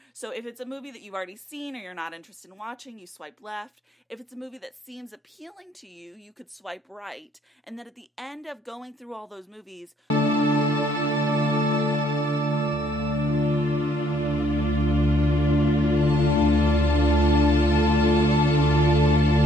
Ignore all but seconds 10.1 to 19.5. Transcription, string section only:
10.10 12.69 D3 medium
10.10 12.71 D4 soft
10.10 12.71 F4 medium
10.10 12.71 A4 medium
10.10 12.68 A5 medium
12.70 19.45 D3 medium
12.86 19.45 D4 medium
13.30 19.45 F4 medium
15.99 19.45 A5 medium
16.08 19.45 A4 medium

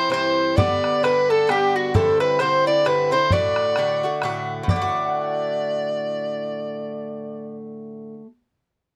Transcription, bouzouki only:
0.00 0.11 C4 soft
0.00 0.10 E4 medium
0.10 0.55 G2 medium
0.10 0.57 E3 medium
0.10 0.57 C4 medium
0.10 0.57 E4 medium
0.56 1.02 G2 medium
0.56 1.03 D3 medium
0.56 1.03 B3 medium
0.56 1.04 D4 medium
1.03 1.46 G2 medium
1.03 1.48 D3 medium
1.03 1.48 B3 medium
1.03 1.49 D4 medium
1.47 1.93 G2 medium
1.47 1.94 D3 medium
1.47 1.94 B3 medium
1.47 1.96 D4 medium
1.94 2.38 G2 medium
1.94 2.41 D3 medium
1.94 2.40 C4 medium
1.94 2.40 E4 medium
2.40 2.66 G2 medium
2.40 2.66 D3 medium
2.40 2.66 C4 medium
2.40 2.65 E4 medium
2.66 2.85 D3 medium
2.66 2.85 C4 soft
2.66 2.86 E4 medium
2.85 3.11 G2 medium
2.85 3.11 D3 medium
2.85 3.11 C4 medium
2.85 3.10 E4 medium
3.11 3.31 D3 soft
3.11 3.32 C4 soft
3.11 3.31 E4 medium
3.32 3.75 A2 medium
3.32 3.77 D3 medium
3.32 3.78 A3 medium
3.32 3.78 F#4 medium
3.77 4.03 A2 soft
3.77 4.03 D3 medium
3.77 4.03 A3 medium
3.77 4.02 F#4 medium
4.03 4.22 D3 soft
4.03 4.23 A3 medium
4.03 4.23 F#4 medium
4.23 4.62 A2 medium
4.23 4.70 D3 medium
4.23 4.75 A3 medium
4.23 4.81 F#4 medium
4.63 8.13 A2 medium
4.71 8.21 D3 medium
4.76 8.26 A3 medium
4.82 8.32 F#4 medium

